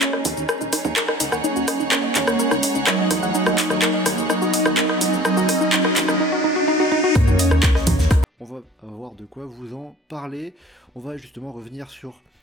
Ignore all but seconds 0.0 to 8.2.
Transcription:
Already playing: analog polysynth A#3 C#4, string section C#4 D#4 F#4 G#4, supersaw synth C#5, riser
0.01 synth pluck A#4, clap, shaker
0.13 synth pluck D#5, cross-stick
0.25 analog synth bass D#2, synth pluck D#4, open hi-hat, low conga, shaker
0.37 analog synth bass D#2, shaker
0.49 synth pluck A#4, cross-stick, shaker
0.61 analog synth bass D#1, synth pluck D#4, shaker
0.73 synth pluck D#4, cross-stick, open hi-hat, shaker
0.79 string section C#5
0.85 analog synth bass D#2, synth pluck D#4, low conga, shaker
0.96 synth pluck A#4, clap, shaker
1.03 string section F#5
1.08 synth pluck D#5, cross-stick
1.20 analog synth bass C#2, synth pluck D#4, open hi-hat, shaker
1.32 analog synth bass D#2, synth pluck F#5, cross-stick, shaker
1.44 analog polysynth A#3 C#4, synth pluck D#4, supersaw synth C#5, shaker
1.56 analog synth bass D#2, synth pluck F#4, shaker
1.68 synth pluck D#5, cross-stick, open hi-hat, shaker
1.80 analog synth bass D#1, synth pluck D#4, shaker
1.92 synth pluck A#4, cross-stick, clap, shaker
2.04 synth pluck D#5
2.15 analog synth bass D#2, synth pluck D#4, clap, open hi-hat, low conga, shaker
2.27 analog synth bass D#2, cross-stick, shaker
2.39 synth pluck A#4, shaker
2.51 analog synth bass C#2, synth pluck D#4, cross-stick, shaker
2.63 synth pluck D#4, open hi-hat, shaker
2.75 analog synth bass C#2, synth pluck D#4, shaker
2.87 analog polysynth F#3 D#4, synth pluck A#4, supersaw synth D#5, cross-stick, clap, low conga, shaker
2.99 synth pluck D#5
3.11 analog synth bass E2, synth pluck D#4, cross-stick, open hi-hat, low conga, shaker
3.23 analog synth bass E2, synth pluck F#5, shaker
3.34 analog polysynth F#3 D#4, synth pluck D#4, supersaw synth D#5, shaker
3.46 analog synth bass D#2, synth pluck F#4, cross-stick, shaker
3.58 synth pluck D#5, clap, open hi-hat, shaker
3.70 analog synth bass D#2, synth pluck D#4, cross-stick, shaker
3.82 synth pluck A#4, clap, shaker
3.94 synth pluck D#5
4.06 analog synth bass D#2, synth pluck D#4, cross-stick, open hi-hat, low conga, shaker
4.18 analog synth bass D#2, shaker
4.30 analog polysynth F#3 D#4, synth pluck D#4, supersaw synth D#5, cross-stick, shaker
4.42 analog synth bass D#1, synth pluck F#4, shaker
4.54 synth pluck D#5, open hi-hat, shaker
4.66 analog synth bass D#2, synth pluck D#4, cross-stick, low conga, shaker
4.77 synth pluck A#4, clap, shaker
4.89 synth pluck D#5, cross-stick
5.01 analog synth bass C#2, synth pluck D#4, open hi-hat, shaker
5.13 analog synth bass D#2, shaker
5.25 analog polysynth F#3 D#4, synth pluck D#4, supersaw synth D#5, cross-stick, shaker
5.37 analog synth bass D#2, synth pluck F#4, shaker
5.49 synth pluck D#5, cross-stick, open hi-hat, shaker
5.61 analog synth bass D#1, synth pluck D#4, shaker
5.73 analog polysynth F#3 D#4, synth pluck D#4, supersaw synth D#5, clap, shaker
5.85 synth pluck F#4, cross-stick
5.96 analog synth bass D#2, synth pluck D#5, clap, open hi-hat, low conga, shaker
6.08 analog synth bass D#2, synth pluck D#4, cross-stick, shaker
6.20 synth pluck D#4, swell
6.32 synth pluck F#4
6.44 synth pluck D#4
6.56 synth pluck F#4
6.68 synth pluck D#4
6.80 synth pluck F#4
6.92 synth pluck D#4
7.04 synth pluck F#4
7.15 analog polysynth A#3 C#4, synth pluck D#4, supersaw synth C#5, kick, cross-stick, closed hi-hat, sub drop, shaker
7.27 analog synth bass D#2, synth pluck F#4, shaker
7.39 synth pluck D#5, closed hi-hat, open hi-hat, shaker
7.51 analog synth bass D#2, synth pluck D#4, cross-stick, shaker
7.63 synth pluck A#4, kick, snare, clap, closed hi-hat, shaker
7.75 synth pluck D#5, cross-stick, snare
7.87 analog synth bass D#2, synth pluck D#4, closed hi-hat, open hi-hat, low conga, shaker
7.99 analog synth bass D#2, snare, shaker
8.11 synth pluck A#4, kick, cross-stick, closed hi-hat, shaker

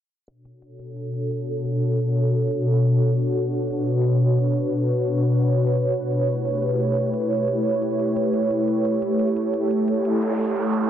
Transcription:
0.28 ambient pad B2 D4 F#4 A4 C#5, closed hi-hat
0.45 closed hi-hat
0.62 closed hi-hat
0.79 closed hi-hat
0.97 closed hi-hat
1.05 closed hi-hat
1.14 closed hi-hat
1.31 closed hi-hat
1.48 closed hi-hat
1.65 closed hi-hat
1.82 closed hi-hat
1.99 closed hi-hat
2.16 closed hi-hat
2.34 closed hi-hat
2.42 closed hi-hat
2.51 closed hi-hat
2.68 closed hi-hat
2.85 closed hi-hat
3.02 ambient pad B4, closed hi-hat
3.19 closed hi-hat
3.37 closed hi-hat
3.54 closed hi-hat
3.71 closed hi-hat
3.79 closed hi-hat
3.88 closed hi-hat
4.05 closed hi-hat
4.22 closed hi-hat
4.39 closed hi-hat
4.56 closed hi-hat
4.74 closed hi-hat
4.91 closed hi-hat
5.08 closed hi-hat
5.17 closed hi-hat
5.25 closed hi-hat
5.42 closed hi-hat
5.59 closed hi-hat
5.77 ambient pad A3 E4 G4, closed hi-hat
5.94 closed hi-hat
6.11 closed hi-hat
6.28 closed hi-hat
6.45 closed hi-hat
6.54 closed hi-hat
6.62 closed hi-hat
6.79 closed hi-hat
6.97 closed hi-hat
7.14 closed hi-hat
7.31 closed hi-hat
7.48 closed hi-hat
7.65 closed hi-hat
7.82 closed hi-hat
7.91 closed hi-hat
7.99 closed hi-hat
8.16 closed hi-hat
8.34 closed hi-hat
8.51 ambient pad A4, closed hi-hat
8.68 closed hi-hat
8.85 closed hi-hat
9.02 closed hi-hat
9.19 closed hi-hat
9.28 closed hi-hat
9.36 closed hi-hat
9.54 closed hi-hat
9.71 closed hi-hat
9.88 closed hi-hat, noise sweep
10.05 closed hi-hat
10.22 closed hi-hat
10.39 closed hi-hat
10.56 closed hi-hat
10.65 closed hi-hat
10.74 closed hi-hat

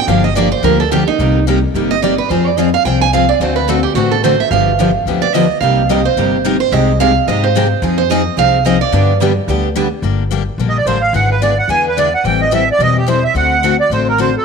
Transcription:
0.07 upright bass G1, steel-string acoustic guitar D3 F3 A#3 D4 G4 F5
0.24 steel-string acoustic guitar D#5
0.35 steel-string acoustic guitar D3 F3 A#3 D4 G4 D5
0.52 steel-string acoustic guitar C5
0.63 upright bass D2, steel-string acoustic guitar D3 F3 A#3 D4 G4 A#4
0.80 steel-string acoustic guitar A4
0.91 steel-string acoustic guitar D3 F3 A#3 D4 G4
1.08 steel-string acoustic guitar D#4
1.19 upright bass C2, steel-string acoustic guitar C3 G3 A#3 D#4 G4
1.47 steel-string acoustic guitar C3 G3 A#3 D#4 G4
1.74 upright bass G1, steel-string acoustic guitar C3 G3 A#3 D#4 G4
1.91 steel-string acoustic guitar D#5
2.02 steel-string acoustic guitar C3 G3 A#3 D#4 G4 D5
2.18 steel-string acoustic guitar B4
2.30 upright bass F2, steel-string acoustic guitar F3 C4 F4 G#4 C5
2.47 steel-string acoustic guitar D5
2.57 steel-string acoustic guitar F3 C4 F4 G#4 D#5
2.74 steel-string acoustic guitar F5
2.85 upright bass C2, steel-string acoustic guitar F3 C4 F4 G#4 G5
3.01 steel-string acoustic guitar G#5
3.13 steel-string acoustic guitar F3 C4 F4 G#4 F5
3.29 steel-string acoustic guitar D5
3.40 upright bass D2, steel-string acoustic guitar D3 A3 C4 F#4 A4 C5
3.56 steel-string acoustic guitar B4
3.69 steel-string acoustic guitar D3 A3 C4 F#4 A4
3.83 steel-string acoustic guitar G4
3.95 upright bass A1, steel-string acoustic guitar D3 A3 C4 F#4 A4
4.11 steel-string acoustic guitar A4
4.24 steel-string acoustic guitar D3 A3 C4 F#4 A4 C5
4.40 steel-string acoustic guitar E5
4.51 upright bass G1, steel-string acoustic guitar D3 F3 B3 D4 G4 F5
4.79 steel-string acoustic guitar D3 F3 B3 D4 G4
5.06 upright bass D2, steel-string acoustic guitar D3 F3 B3 D4 G4
5.22 steel-string acoustic guitar D5
5.33 steel-string acoustic guitar D3 F3 B3 D4 G4 D#5
5.61 upright bass C2, steel-string acoustic guitar C3 G3 A#3 D#4 G4 F5
5.89 steel-string acoustic guitar C3 G3 A#3 D#4 G4 D#5
6.05 steel-string acoustic guitar C5
6.16 upright bass G1, steel-string acoustic guitar C3 G3 A#3 D#4 G4
6.45 steel-string acoustic guitar C3 G3 A#3 D#4 G4
6.60 steel-string acoustic guitar C5
6.72 upright bass C2, steel-string acoustic guitar C3 G#3 C4 D#4 G4 D#5
7.00 steel-string acoustic guitar C3 G#3 C4 D#4 G4 F5
7.27 upright bass G#2, steel-string acoustic guitar C3 G#3 C4 D#4 G4 D#5
7.44 steel-string acoustic guitar C5
7.56 steel-string acoustic guitar C3 G#3 C4 D#4 G4
7.82 upright bass F2, steel-string acoustic guitar F3 C4 D#4 G#4
7.98 steel-string acoustic guitar C5
8.11 steel-string acoustic guitar F3 C4 D#4 G#4 D#5
8.37 upright bass C2, steel-string acoustic guitar F3 C4 D#4 G#4 F5
8.66 steel-string acoustic guitar F3 C4 D#4 G#4 D#5
8.81 steel-string acoustic guitar D5
8.92 upright bass G2, steel-string acoustic guitar D3 G3 B3 D4 G4
9.21 steel-string acoustic guitar D3 G3 B3 D4 G4
9.48 upright bass D2, steel-string acoustic guitar D3 G3 B3 D4 G4
9.75 steel-string acoustic guitar D3 G3 B3 D4 G4
10.02 upright bass G1, steel-string acoustic guitar D3 G3 A#3 D4 G4
10.31 steel-string acoustic guitar D3 G3 A#3 D4 G4
10.58 upright bass A#1, steel-string acoustic guitar D3 G3 A#3 D4 G4
10.69 accordion D#5
10.78 accordion D5
10.85 upright bass A1, steel-string acoustic guitar D3 G3 A#3 D4 G4, accordion C5
11.01 accordion F5
11.13 upright bass G#1, steel-string acoustic guitar D3 G#3 B3 E4 G#4, accordion F#5
11.31 accordion B4
11.42 steel-string acoustic guitar D3 G#3 B3 E4 G#4, accordion D5
11.58 accordion F#5
11.68 upright bass E2, steel-string acoustic guitar D3 G#3 B3 E4 G#4, accordion G#5
11.88 accordion B4
11.97 steel-string acoustic guitar D3 G#3 B3 E4 G#4, accordion D5
12.14 accordion F#5
12.24 upright bass A1, steel-string acoustic guitar E3 G3 C4 E4 A4, accordion G5
12.41 accordion D#5
12.51 steel-string acoustic guitar E3 G3 C4 E4 A4, accordion E5
12.71 accordion D5
12.79 upright bass E1, steel-string acoustic guitar E3 G3 C4 E4 A4, accordion D#5
12.98 accordion G4
13.07 steel-string acoustic guitar E3 G3 C4 E4 A4, accordion C5
13.24 accordion E5
13.34 upright bass D2, steel-string acoustic guitar D3 A3 C4 F#4 A4, accordion F#5
13.63 steel-string acoustic guitar D3 A3 C4 F#4 A4
13.80 accordion D5
13.90 upright bass A1, steel-string acoustic guitar D3 A3 C4 F#4 A4, accordion C5
14.09 accordion A#4
14.18 steel-string acoustic guitar D3 A3 C4 F#4 A4, accordion C5
14.37 accordion A4

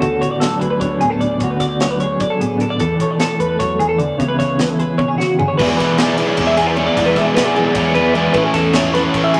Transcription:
Already playing: clean electric guitar B3
0.00 fingered electric bass D2, clean electric guitar D3 F#4 A4, kick, closed hi-hat
0.21 fingered electric bass A1, clean electric guitar C#5, kick, closed hi-hat
0.31 clean electric guitar D5
0.40 clean electric guitar F#3 D4 A4, snare, closed hi-hat
0.60 fingered electric bass D2, clean electric guitar G#4 B4, kick, closed hi-hat
0.71 clean electric guitar B4
0.80 fingered electric bass D2, clean electric guitar D4 C#5, kick, closed hi-hat
1.01 clean electric guitar A2 B3 G#4, closed hi-hat
1.10 clean electric guitar A4
1.21 clean electric guitar D4 D5, closed hi-hat
1.40 fingered electric bass D2, clean electric guitar D3 C#5, kick, closed hi-hat
1.44 clean electric guitar F#4
1.50 clean electric guitar B4
1.60 fingered electric bass D2, clean electric guitar D5, kick, snare, closed hi-hat
1.80 clean electric guitar F#3 D4 C#5, snare, closed hi-hat
1.91 clean electric guitar B4
2.00 clean electric guitar G#4 C#5, closed hi-hat
2.20 fingered electric bass D3, clean electric guitar D4 D5, kick, closed hi-hat
2.30 clean electric guitar A4
2.40 clean electric guitar A2 B3 G#4, closed hi-hat
2.58 clean electric guitar D4 A4, closed hi-hat
2.70 clean electric guitar D5
2.79 fingered electric bass E2, clean electric guitar E3 A4, kick, closed hi-hat
3.00 fingered electric bass B1, clean electric guitar C#5, kick, closed hi-hat
3.11 clean electric guitar D5
3.18 clean electric guitar A3 A4, snare, closed hi-hat
3.39 fingered electric bass E2, clean electric guitar A4 B4, kick, closed hi-hat
3.49 clean electric guitar B4
3.59 fingered electric bass E2, clean electric guitar F#3 C#5, kick, snare, closed hi-hat
3.79 clean electric guitar E3 G#4, closed hi-hat
3.89 clean electric guitar A4
3.98 clean electric guitar D3 D5, closed hi-hat
4.18 fingered electric bass C#2, clean electric guitar C#3 E3 B3 E4 G#4 C#5, kick, closed hi-hat
4.28 clean electric guitar B4
4.39 fingered electric bass C#2, clean electric guitar C#5, kick, snare, closed hi-hat
4.57 clean electric guitar E3 C#4 B4, snare, closed hi-hat
4.69 clean electric guitar E4 A4
4.79 clean electric guitar G#4 B4, closed hi-hat
4.98 clean electric guitar B2 C#5, fingered electric bass C#3, kick
5.08 clean electric guitar G#4
5.18 clean electric guitar C#3 F#4, snare
5.39 clean electric guitar D3 G#4, floor tom
5.48 clean electric guitar C#5
5.58 fingered electric bass E2, overdriven electric guitar E3 G#3 B3 E4 G#4 D5, clean electric guitar B4, kick, crash
5.68 clean electric guitar G#4
5.77 fingered electric bass B1, overdriven electric guitar B3 E4 G#4 D5, clean electric guitar B4, kick, snare, ride
5.98 overdriven electric guitar B3 E4 G#4 D5, clean electric guitar D5, snare, ride
6.17 overdriven electric guitar E3 G#3 B3 E4 G#4 D5, clean electric guitar B4, ride
6.27 clean electric guitar C#5
6.37 fingered electric bass E2, overdriven electric guitar B3 E4 G#4 D5, kick, ride
6.47 clean electric guitar E5
6.56 overdriven electric guitar B3 E4 G#4 D5, clean electric guitar G#4, snare, ride
6.67 clean electric guitar B4
6.76 overdriven electric guitar E3 G#3 B3 E4 G#4 D5, clean electric guitar C#5, ride
6.86 clean electric guitar D5
6.96 fingered electric bass E2, overdriven electric guitar E3 G#3 B3 E4 G#4 D5, kick, ride
7.06 clean electric guitar B4
7.16 fingered electric bass B1, overdriven electric guitar B3 E4 G#4 D5, clean electric guitar E5, kick, snare, ride
7.26 clean electric guitar D5
7.35 fingered electric bass B1, overdriven electric guitar B3 E4 G#4 D5, clean electric guitar B4, snare, ride
7.45 clean electric guitar G#4
7.56 overdriven electric guitar E3 G#3 B3 E4 G#4 D5, ride
7.64 clean electric guitar B4
7.74 fingered electric bass E2, overdriven electric guitar B3 E4 G#4 D5, clean electric guitar C#5, kick, ride
7.94 overdriven electric guitar B3 E4 G#4 D5, clean electric guitar B4, ride
8.14 overdriven electric guitar E3 G#3 B3 E4 G#4 D5, clean electric guitar D5, ride
8.23 clean electric guitar B4
8.33 fingered electric bass A1, overdriven electric guitar A3 C#4 E4 A4 C#5, clean electric guitar B4, kick, ride
8.44 clean electric guitar G#4
8.54 fingered electric bass E2, overdriven electric guitar E4 A4 C#5, clean electric guitar A4, kick, snare, ride
8.73 overdriven electric guitar C#4 E4 A4 C#5, clean electric guitar C#5, snare, ride
8.94 overdriven electric guitar A3 C#4 E4 A4 C#5, clean electric guitar B4, snare, ride
9.03 clean electric guitar C#5
9.14 fingered electric bass A1, overdriven electric guitar C#4 E4 A4 C#5, kick, ride
9.24 clean electric guitar E5
9.34 overdriven electric guitar E4 A4 C#5, clean electric guitar G#4, ride

